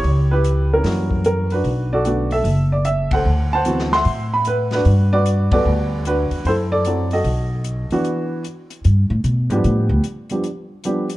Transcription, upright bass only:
X:1
M:4/4
L:1/8
Q:"Swing" 1/4=150
K:G
V:1 name="Upright bass" clef=bass
^C,,4 F,,4 | B,,,4 F,,,4 | D,,4 A,,4 | G,,3 F,, D,,3 E,, |
F,,4 B,,,3 z | z4 G,, A,, B,, _A,, | A,, D,, z6 |]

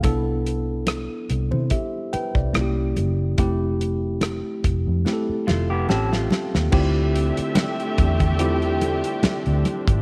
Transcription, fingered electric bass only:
X:1
M:4/4
L:1/16
Q:"Swing 16ths" 1/4=72
K:Ddor
V:1 name="Fingered electric bass" clef=bass
C,,4- C,, z C,, C, z3 C,, C,,2 ^F,,,2 | F,,,4- F,,, z F,,, F,, z2 F,,,2 A,,,2 z _E,, | D,,3 z3 E,,4- E,, z2 D,, z ^G,,, |]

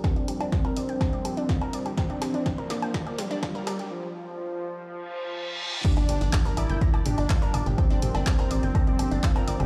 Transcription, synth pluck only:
X:1
M:4/4
L:1/16
Q:1/4=124
K:Gm
V:1 name="Synth pluck"
G D G D G B d g b d G D F B d G | G D G D G B d g b d G D F B d G | z16 | G D G D G B d g b d G D F B d G |
G D G D G B d g b d G D F B d G |]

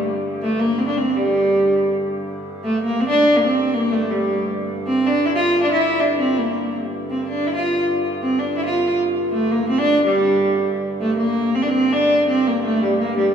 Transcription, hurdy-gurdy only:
X:1
M:3/4
L:1/8
Q:1/4=162
K:Gm
V:1 name="Hurdy-gurdy" clef=bass
[G,,D,]6- | [G,,D,]6 | [G,,D,]6- | [G,,D,]6- |
[G,,D,]6- | [G,,D,]6 | [G,,D,]6- | [G,,D,]6- |
[G,,D,]6- | [G,,D,]6 | [G,,D,]6- | [G,,D,]6 |]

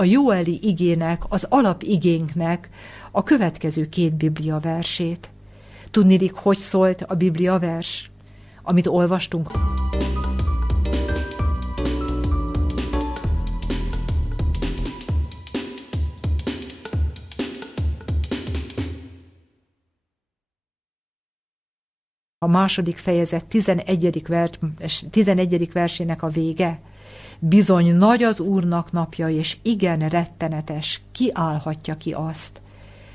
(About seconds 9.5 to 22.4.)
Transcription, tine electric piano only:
X:1
M:4/4
L:1/16
Q:"Swing 16ths" 1/4=130
K:Edor
V:1 name="Tine electric piano"
z3 [_EG_Bd] z6 z [EGBd]2 [EGBd] z2 | z3 [DFAc]8- [DFAc]2 [DFAc] z2 | z16 | z16 |
z16 | z16 | z16 |]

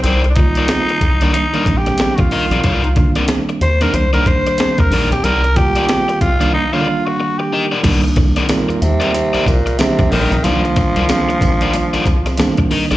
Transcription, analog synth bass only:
X:1
M:4/4
L:1/16
Q:"Swing 16ths" 1/4=92
K:Cm
V:1 name="Analog synth bass" clef=bass
C,,3 z3 C,,2 z2 B,,,2 B,,, B,,, z =B,,, | C,,3 z3 E,,2 C,,2 z3 E,, B,,, =B,,, | C,,3 z3 C,,2 z8 | C,,2 C,, z2 E,, E,, z2 C,, C,, z2 B,,, B,,, =B,,, |
C,, z2 C,, z2 B,,,2 z C,, C,, z C,, C,, z =B,,, |]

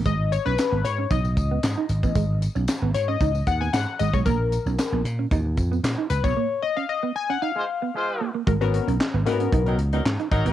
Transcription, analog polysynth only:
X:1
M:4/4
L:1/16
Q:1/4=114
K:G#dor
V:1 name="Analog polysynth"
d2 c B3 c2 d8- | d2 z4 c d3 f g f2 d c | A6 z8 B c- | c2 d e d2 g f e6 z2 |
[FA] [B,CFA]2 z3 [A,B,CFA]4 z6 |]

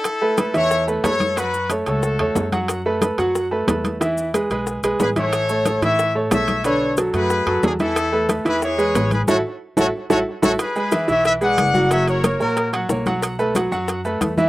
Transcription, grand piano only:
X:1
M:4/4
L:1/8
Q:1/4=182
K:A
V:1 name="Grand piano"
z [A,AB] [A,AB] [E,Ee]2 [A,AB] [A,AB]2 | [F,Ff]2 [A,Ac] [A,Ac]2 [A,Ac]2 [F,Ff]- | [F,Ff] [A,AB] [A,AB] [F,Ff]2 [A,AB] [A,AB]2 | [E,Ee]2 [G,GB] [G,GB]2 [G,GB]2 [E,Ee]- |
[E,Ee] [A,Ac] [A,Ac] [E,Ee]2 [A,Ac] [A,Ac]2 | [D,DB]2 [F,FA] [F,A,F]2 [F,FA]2 [E,Ee]- | [E,Ee] [A,AB] [A,AB] [E,Ee]2 [G,GB] [G,GB]2 | [EFA] z2 [EFA] z [EFA] z [EFA] |
z [G,GB] [E,Ee] [E,Ee]2 [G,GB]2 [F,Ff] | [F,Ff]2 [^A,^Ac] [A,Ac]2 [F,Ff] [A,Ac] [F,Ff]- | [F,Ff] [A,AB] [F,Ff] [F,Ff]2 [A,AB]2 [E,Ee] |]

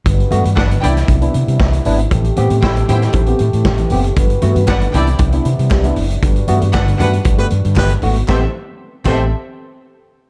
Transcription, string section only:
X:1
M:4/4
L:1/16
Q:1/4=117
K:Ador
V:1 name="String section"
z4 [DBf] z [Edg]2 z8 | z4 [Ecg] z [Ecg]2 z8 | z4 [DBf] z [Edg]2 z8 | z4 [DBf] z [DBf]2 z8 |
[CAe]2 z4 [CAe]2 z8 |]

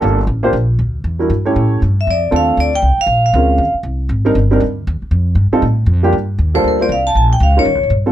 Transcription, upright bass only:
X:1
M:4/4
L:1/8
Q:"Swing" 1/4=236
K:Fmix
V:1 name="Upright bass" clef=bass
G,,,2 A,,,2 B,,,2 D,,2 | =E,,2 G,,2 A,,2 G,,2 | F,,2 E,,2 D,,2 C,, z | B,,,2 _D,,2 E,, z C,,2 |
_A,,,2 G,,,2 D,,2 E,, z | F,,2 G,, z A,,2 F,,2 | [K:Gm] G,,2 E,,2 D,,2 C,,2 | B,,,2 _D,,2 (3E,, D,, B,,, G,,2 |]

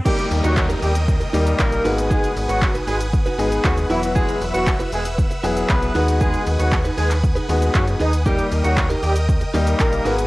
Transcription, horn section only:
X:1
M:4/4
L:1/16
Q:1/4=117
K:D#phr
V:1 name="Horn section"
[=G,=G]2 z [F,F]2 z [G,G] z4 z [A,A]3 z | [G,G]2 z [F,F]2 z [G,G] z4 z [F,F] z [E,E] z | [G,G]2 z [F,F]2 z [G,G] z4 z [B,B]3 z | [G,G]2 z [F,F]2 z [G,G] z4 z [F,F] z [Dd] z |
[=G,=G]2 z [F,F]2 z [G,G] z4 z [A,A]3 z |]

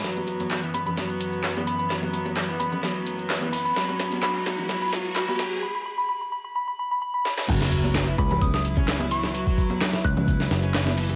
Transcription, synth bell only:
X:1
M:4/4
L:1/16
Q:1/4=129
K:F#mix
V:1 name="Synth bell"
z6 b b z6 b b | z6 b b z6 b b | b b z2 b b z2 b b z2 b b z2 | b b b b b b b b b b b b b b b b |
z6 b b d' d' z4 c'2- | c'4 z2 f'3 z6 z |]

